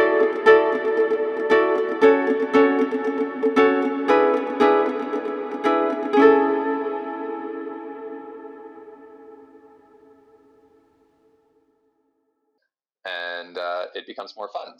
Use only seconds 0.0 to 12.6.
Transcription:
Already playing: E4 F#4 A4 D5
0.20 E4 A4
0.33 E4 A4
0.46 E4 F#4 A4 D5
0.72 E4 A4
0.85 E4 A4
0.97 E4 A4
1.11 E4 A4
1.37 E4 A4
1.50 E4 F#4 A4 D5
1.75 E4 A4
1.89 E4 A4
2.02 C#4 F#4 A4 C#5
2.27 C#4 A4
2.40 C#4 A4
2.53 C#4 F#4 A4 C#5
2.79 C#4 A4
2.91 C#4 A4
3.04 C#4 A4
3.18 C#4 A4
3.43 C#4 A4
3.56 C#4 F#4 A4 C#5
3.82 C#4 A4
4.08 D4 E4 G#4 B4
4.34 D4 G#4
4.47 D4 G#4
4.60 D4 E4 G#4 B4
4.86 D4 G#4
4.99 D4 G#4
5.13 D4 G#4
5.25 D4 G#4
5.51 D4 G#4
5.64 D4 E4 G#4 B4
5.90 D4 G#4
6.03 D4 G#4
6.13 C#4 G#4
6.19 E4 A4

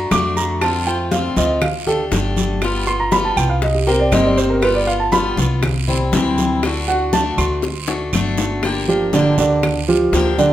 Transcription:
Already playing: A3 D4 F#4 A#5
0.11 F2 D3 A3 D4 F#4 D6, high bongo, low bongo, high conga, short guiro, claves
0.36 A#5, high bongo, high conga, short guiro
0.61 D3 A3 C4 F4 A5, high bongo, high conga, long guiro, claves
0.87 A3 C4 F4 G5, high conga
1.11 D3 A3 C4 F4 F5, high bongo, high conga, short guiro
1.36 D2 A3 C4 F4 D#5, high bongo, high conga, short guiro
1.62 F5, muted steel-string acoustic guitar stroke, high bongo, high conga, low conga, long guiro, claves
1.87 A3 D4 G4 A4, high bongo, high conga, low conga
2.11 G1 D3 A3 D4 G4, high bongo, low bongo, high conga, short guiro
2.37 high bongo, high conga, short guiro
2.62 G3 B3 F4, high bongo, long guiro, claves
2.87 B3 F4 C6, high bongo, high conga
3.00 A#5
3.11 G3 B3 F4 B5, high bongo, high conga, short guiro
3.25 A5
3.37 C2 B3 F4 G5, short guiro, claves
3.49 F5
3.62 D#5, muted steel-string acoustic guitar stroke, high bongo, high conga, long guiro
3.75 G4
3.87 A#3 C4 G4 A#4, high bongo, high conga
4.00 D5
4.11 G1 C3 D#3 A#3 C4 G4 D#5, high bongo, low bongo, high conga, short guiro, claves
4.25 D5
4.37 C5, high bongo, short guiro
4.50 A#4
4.62 G3 B3 F4 B4, high bongo, high conga, long guiro, claves
4.75 D5
4.87 B3 F4 F5, high conga
5.00 A5
5.12 G3 B3 F4 B5, high bongo, high conga, short guiro
5.37 C2 B3 F4, high bongo, high conga, short guiro
5.63 muted steel-string acoustic guitar stroke, high bongo, high conga, low conga, long guiro, claves
5.88 G3 C4 E4, high bongo, high conga, low conga
6.12 D2 C3 E3 G3 C4 E4, high bongo, low bongo, high conga, short guiro
6.38 high bongo, high conga, short guiro
6.63 D3 A3 D4 F#4, high bongo, long guiro, claves
6.88 A3 D4 F#4 F#5, high bongo, high conga
7.13 D3 A3 D4 F#4 A5, high bongo, high conga, short guiro
7.38 D2 A3 D4 F#4 C6, high conga, short guiro, claves
7.62 muted steel-string acoustic guitar stroke, high bongo, high conga, long guiro
7.88 A3 D4 F#4, low bongo, high conga
8.13 G1 D3 A3 D4 F#4, high conga, short guiro, claves
8.38 low bongo, high conga, short guiro
8.63 D3 F3 A#3 D4 G4, high bongo, high conga, long guiro, claves
8.88 F3 A#3 D4 F4 G4, high conga
9.13 D3 F3 A#3 D4 G4 D5, high bongo, high conga, short guiro
9.38 D2 D3 A#3 D4 G4 D5, high conga, short guiro
9.63 muted steel-string acoustic guitar stroke, high bongo, high conga, low conga, long guiro, claves
9.88 F3 F4 G4, high conga
10.13 D2 D3 F3 A#3 D4 G4, high bongo, low bongo, high conga, short guiro
10.38 D3 A#3 D4 G4 D5, high conga, short guiro

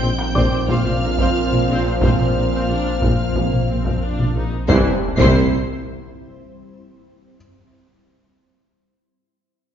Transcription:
Already playing: A#1 A#2 F3 A#3 C4 F4 C5 G5 G6
0.02 A#1 A#2 C4 C5
0.18 A#2 A#3 A#4, taiko rim
0.35 A#1 A#2 C4 C5 D5 D6, taiko
0.51 A#2 C4 C5
0.68 A#1 A#2 C4 C5 F5 F6, taiko
0.84 A#2 C4 C5, taiko mid
1.01 A#1 A#2 A#3 A#4
1.18 A#2 C4 C5, taiko
1.51 A#2 A#3 A#4, taiko mid
1.68 A#1 A#2 C4 C5
1.85 A#2 C4 C5
2.01 A#1 A#2 C4 C5 F5 F6, taiko
2.18 A#2 C4 C5, taiko mid
2.35 A#1 A#2 A#3 A#4
2.51 A#2 C4 C5
2.68 A#1 A#2 D4
2.84 A#2
3.01 A#1 A#2 C4, taiko
3.18 A#2
3.35 A#1 A#2 A#3, taiko
3.52 A#2, taiko mid
3.68 A#1 A#2 C4
3.84 A#2, taiko
4.03 D4
4.19 A#2, taiko mid
4.35 A#1 A#2 D#4
4.52 A#2
4.68 C2 G2 C3 E3 C4 E4 C5 C7, taiko, impact
5.17 C2 C3 E4 C5 C7, taiko

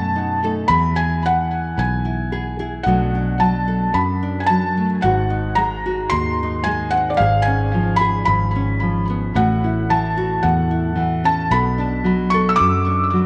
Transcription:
Already playing: F#2 B2 F#3 A3 D#4 A4 A5
0.16 D#4
0.43 A3 D#4 A4
0.68 E2 E3 G#4 B5
0.96 G#4 G#5
1.26 F#5
1.78 B1 G#5
2.05 E4
2.32 G#4
2.59 E4 G#4
2.83 B1 B2 F#3 A3 F#5
2.88 D4 A4
3.15 D4
3.40 F#3 A5
3.68 A4
3.94 F#2 B5
4.23 D4
4.40 G#5
4.46 F#3 A5
4.77 A3
5.02 G#1 G#2 F#4 F#5
5.30 D#4
5.55 G#3 A#5
5.86 F#4
6.10 D#2 C6
6.14 D#3
6.43 D#4
6.64 G#3 G#5
6.91 C4 F#5
7.10 D5
7.17 G#1 G#2 F5
7.21 G#4
7.42 G#5
7.47 C#4
7.74 F3
7.96 B5
8.01 G#4
8.25 G#1 G#2 B5
8.56 C#4
8.82 F3
9.10 B3
9.35 A1 A2 F#4 F#5
9.64 E4
9.90 E3 A5
10.17 F#4
10.43 E2 A2 F#5
10.71 E4
10.96 E3
11.24 C#4 A5
11.51 B1 B2 A4 B5
11.78 D4
12.04 F#3
12.30 A4 C#6
12.49 E6
12.56 D6
12.60 F#2
12.86 D4
13.13 F#3

